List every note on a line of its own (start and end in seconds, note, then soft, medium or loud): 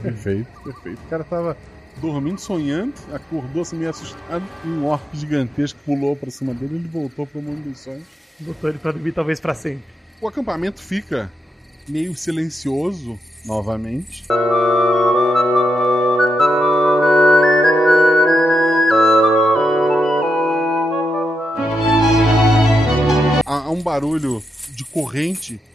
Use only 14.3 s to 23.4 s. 14.30 15.11 A#2 medium
14.30 16.39 F#4 medium
14.30 15.13 E5 soft
14.50 14.94 D6 medium
14.93 15.13 C#6 medium
15.14 16.37 B2 medium
15.14 16.37 D5 soft
15.14 15.34 D6 medium
15.35 15.41 E6 medium
15.55 15.61 D6 medium
15.77 16.17 D6 medium
16.19 16.25 F#6 medium
16.39 17.65 D3 medium
16.39 16.97 F#4 medium
16.39 16.97 B4 medium
16.39 16.45 E6 medium
16.60 17.00 D6 medium
17.01 17.63 F#4 medium
17.01 17.47 B4 medium
17.01 17.45 F#6 medium
17.43 17.63 A6 medium
17.63 18.28 D#3 medium
17.63 18.29 F#4 soft
17.63 18.26 B4 medium
17.63 17.69 G#6 medium
17.85 18.26 F#6 medium
18.27 18.74 E3 soft
18.27 18.90 E4 medium
18.27 18.89 B4 soft
18.27 18.48 G#6 medium
18.48 18.92 G#6 medium
18.91 19.52 A2 medium
18.91 19.57 E4 soft
18.91 19.57 C#5 soft
18.91 19.22 E6 medium
19.23 19.28 D6 medium
19.33 19.57 C#6 medium
19.55 20.21 D3 soft
19.55 20.05 F#4 soft
19.55 20.21 B4 soft
19.55 19.89 B5 soft
19.89 19.94 A5 soft
20.00 20.24 B5 soft
20.22 21.34 E3 soft
20.22 21.33 E4 soft
20.22 20.85 B4 soft
20.22 20.91 G#5 soft
20.91 21.01 C#5 soft
21.13 21.23 D5 soft
21.36 21.58 E5 soft
21.57 22.83 A1 soft
21.57 22.83 C#4 soft
21.57 22.83 E4 soft
21.57 22.84 E4 medium
21.57 22.83 A4 soft
21.81 22.00 A5 medium
22.01 22.23 G#5 medium
22.23 22.65 F#5 medium
22.66 22.87 E5 medium
22.87 23.41 D2 medium
22.87 23.41 B3 soft
22.87 23.41 D4 soft
22.87 23.41 F#4 soft
22.87 23.41 F#4 medium
22.87 23.41 B4 soft
22.87 22.95 F#5 medium
23.09 23.17 G#5 medium
23.31 23.41 F#5 medium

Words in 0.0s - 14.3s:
Perfeito, perfeito. O cara tava dormindo, sonhando, acordou assim meio assustado. E um orc gigantesco pulou pra cima dele e ele voltou pro mundo dos sonhos. Botou ele pra dormir talvez pra sempre. O acampamento fica meio silencioso novamente.